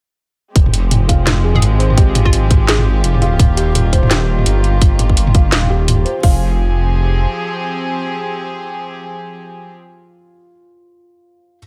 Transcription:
0.55 1.61 F1 medium
0.55 3.37 F3 medium
0.55 3.36 G#3 medium
0.55 3.37 C4 medium
0.55 6.24 F4 medium
0.55 6.19 G4 medium
0.55 kick loud
0.55 closed hi-hat medium
0.66 mid tom medium
0.74 closed hi-hat medium
0.91 closed hi-hat medium
0.91 mid tom medium
1.08 1.43 F4 medium
1.08 kick medium
1.08 closed hi-hat medium
1.27 snare loud
1.27 closed hi-hat medium
1.27 mid tom medium
1.44 1.55 G#4 medium
1.55 1.76 G#4 medium
1.55 mid tom medium
1.62 2.67 G#1 loud
1.62 closed hi-hat medium
1.79 1.91 C5 medium
1.79 closed hi-hat soft
1.90 mid tom medium
1.97 2.67 G4 medium
1.97 kick loud
1.97 closed hi-hat medium
2.15 closed hi-hat medium
2.15 mid tom medium
2.25 2.46 F4 loud
2.25 kick medium
2.33 closed hi-hat medium
2.51 kick loud
2.51 closed hi-hat medium
2.51 mid tom medium
2.68 3.03 G#1 loud
2.68 2.97 G#4 loud
2.68 snare loud
2.68 closed hi-hat medium
2.79 mid tom medium
3.04 3.38 F1 loud
3.04 closed hi-hat medium
3.14 mid tom medium
3.21 3.39 F4 medium
3.21 closed hi-hat soft
3.39 4.45 D#1 loud
3.39 6.20 D#3 medium
3.39 6.20 A#3 medium
3.39 6.20 F4 medium
3.39 kick loud
3.39 closed hi-hat medium
3.39 mid tom medium
3.57 3.68 G4 medium
3.57 closed hi-hat medium
3.75 closed hi-hat medium
3.75 mid tom medium
3.93 4.04 C5 medium
3.93 kick medium
3.93 closed hi-hat medium
4.03 mid tom medium
4.10 4.80 G4 medium
4.10 snare loud
4.10 closed hi-hat medium
4.39 mid tom medium
4.46 5.52 G1 loud
4.46 closed hi-hat medium
4.64 closed hi-hat soft
4.82 kick loud
4.82 closed hi-hat medium
4.99 closed hi-hat medium
4.99 mid tom medium
5.10 kick medium
5.17 closed hi-hat medium
5.27 mid tom medium
5.35 5.69 F4 medium
5.35 kick loud
5.35 closed hi-hat medium
5.52 6.05 D#1 loud
5.52 snare loud
5.52 closed hi-hat medium
5.63 mid tom medium
5.70 5.81 G4 medium
5.88 closed hi-hat medium
5.88 mid tom medium
6.05 6.17 C5 medium
6.05 closed hi-hat soft
6.23 7.26 F1 medium
6.23 9.73 F3 medium
6.23 9.73 C4 medium
6.23 6.40 F4 medium
6.23 9.73 G4 medium
6.23 9.73 G#4 medium
6.23 kick loud
6.23 open hi-hat medium

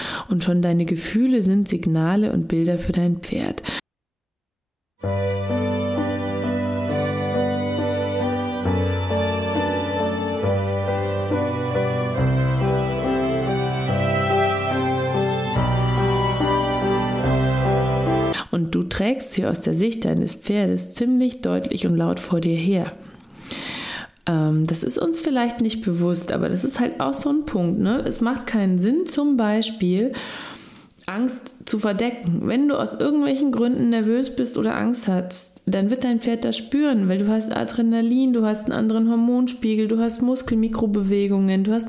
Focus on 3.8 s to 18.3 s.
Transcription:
5.03 6.84 G2 soft
5.03 8.61 G2 soft
5.03 5.47 B4 soft
5.03 5.93 D5 soft
5.03 6.40 D5 soft
5.49 5.92 B3 soft
5.49 5.96 A4 soft
5.49 5.97 A4 soft
5.49 5.93 D5 soft
5.96 6.39 D4 soft
5.96 6.44 G4 soft
5.96 6.89 B4 soft
5.96 6.44 B4 soft
5.96 6.39 D5 soft
6.43 6.85 B3 soft
6.43 7.78 B4 soft
6.43 6.85 D5 soft
6.43 6.89 E5 soft
6.89 7.59 D3 soft
6.89 7.33 D5 soft
6.89 8.21 F#5 soft
7.34 7.73 B3 soft
7.34 8.65 B4 soft
7.34 7.73 D5 soft
7.78 8.17 D4 soft
7.78 8.21 A4 soft
7.78 8.64 D5 soft
7.78 8.17 D5 soft
8.20 8.61 B3 soft
8.20 8.65 G4 soft
8.20 8.61 D5 soft
8.20 8.65 G5 soft
8.65 10.40 F#2 soft
8.65 9.10 A4 soft
8.65 9.09 B4 soft
8.65 10.40 D5 soft
8.65 10.44 A5 medium
9.10 9.51 A3 soft
9.10 10.44 A4 soft
9.10 9.51 D5 soft
9.10 9.54 D5 soft
9.55 9.96 D4 soft
9.55 10.00 B4 soft
9.55 9.96 D5 soft
9.99 10.40 A3 soft
9.99 10.43 A4 soft
9.99 10.40 D5 soft
10.43 12.13 G2 soft
10.43 11.29 G2 soft
10.43 11.32 G4 soft
10.43 10.87 B4 soft
10.43 10.88 B4 soft
10.43 11.72 D5 soft
10.88 11.28 G3 soft
10.88 11.32 G4 soft
10.88 11.28 B4 soft
10.88 11.31 C5 soft
11.31 12.18 B2 soft
11.31 11.70 D4 soft
11.31 12.18 F#4 soft
11.31 11.75 B4 soft
11.31 11.71 B4 soft
11.31 12.17 D5 soft
11.74 12.14 G3 soft
11.74 12.14 B4 soft
11.74 12.17 D5 soft
12.17 13.84 C2 soft
12.17 15.55 C3 soft
12.17 13.85 E4 soft
12.17 12.60 C5 soft
12.17 13.43 E5 medium
12.60 13.00 G3 soft
12.60 13.00 G4 soft
12.60 13.03 B4 soft
12.60 13.04 B4 soft
13.03 13.43 C4 soft
13.03 13.43 G4 soft
13.03 13.46 A4 soft
13.03 13.47 C5 soft
13.45 13.85 G3 soft
13.45 13.88 G4 soft
13.45 13.85 G4 soft
13.45 13.88 D5 soft
13.45 13.87 F#5 soft
13.87 14.55 G2 soft
13.87 14.29 E4 soft
13.87 14.72 E5 soft
13.87 15.13 G5 medium
14.29 14.68 G3 soft
14.29 14.71 G4 soft
14.29 14.68 G4 soft
14.71 15.09 C4 soft
14.71 15.10 G4 soft
14.71 15.56 A4 soft
14.71 15.14 C5 soft
15.13 15.52 G3 soft
15.13 15.52 G4 soft
15.13 15.55 A4 soft
15.13 15.55 C5 soft
15.13 15.55 A5 medium
15.55 17.19 B1 soft
15.55 17.20 B2 soft
15.55 16.37 G4 soft
15.55 15.98 G4 soft
15.55 16.39 D5 soft
15.55 17.23 B5 medium
15.98 16.35 G3 soft
15.98 16.39 F#4 soft
15.98 16.35 G4 soft
16.39 16.78 D4 soft
16.39 17.21 G4 soft
16.39 16.82 G4 soft
16.39 16.78 G4 soft
16.39 17.22 D5 soft
16.82 17.20 G3 soft
16.82 17.20 G4 soft
16.82 17.23 A4 soft
17.22 18.33 C2 soft
17.22 18.33 C3 soft
17.22 18.06 G4 soft
17.22 17.64 C5 soft
17.22 17.65 C5 soft
17.22 18.33 E5 medium
17.65 18.02 G3 soft
17.65 18.02 G4 soft
17.65 18.06 B4 soft
17.65 18.07 B4 soft
18.06 18.33 E4 soft
18.06 18.33 G4 soft
18.06 18.33 A4 medium
18.06 18.33 C5 soft

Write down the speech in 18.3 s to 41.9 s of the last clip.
Und du trägst sie aus der Sicht deines Pferdes ziemlich deutlich und laut vor dir her. Ähm, das ist uns vielleicht nicht bewusst, aber das ist halt auch so ein Punkt. Ne? Es macht keinen Sinn, zum Beispiel, Angst zu verdecken. Wenn du aus irgendwelchen Gründen nervös bist oder Angst hast, dann wird dein Pferd das spüren, weil du hast Adrenalin, du hast einen anderen Hormonspiegel, du hast Muskelmikrobewegungen, du hast